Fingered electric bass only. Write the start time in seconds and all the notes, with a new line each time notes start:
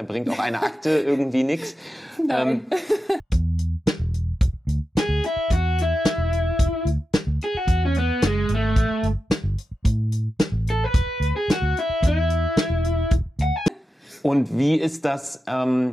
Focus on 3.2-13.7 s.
3.32 E2
3.86 muted fingered electric bass stroke
3.99 E1
4.41 E1
4.53 muted fingered electric bass stroke
4.67 D2
4.95 muted fingered electric bass stroke
5.09 D2
5.36 muted fingered electric bass stroke
5.50 E2
6.05 muted fingered electric bass stroke
6.18 E1
6.59 E1
6.85 D2
7.14 muted fingered electric bass stroke
7.27 D2
7.54 muted fingered electric bass stroke
7.67 E2
8.22 F#1
8.49 G#1
8.76 A1
9.03 G1
9.30 muted fingered electric bass stroke
9.44 G1
9.71 muted fingered electric bass stroke
9.85 A2
10.39 muted fingered electric bass stroke
10.52 A1
10.94 E1
11.07 muted fingered electric bass stroke
11.20 D2
11.48 muted fingered electric bass stroke
11.62 D2
11.89 muted fingered electric bass stroke
12.02 E2
12.56 muted fingered electric bass stroke
12.70 E1
13.11 E1
13.26 muted fingered electric bass stroke
13.39 D2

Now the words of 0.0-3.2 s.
Da bringt auch eine Akte irgendwie nichts. Ähm,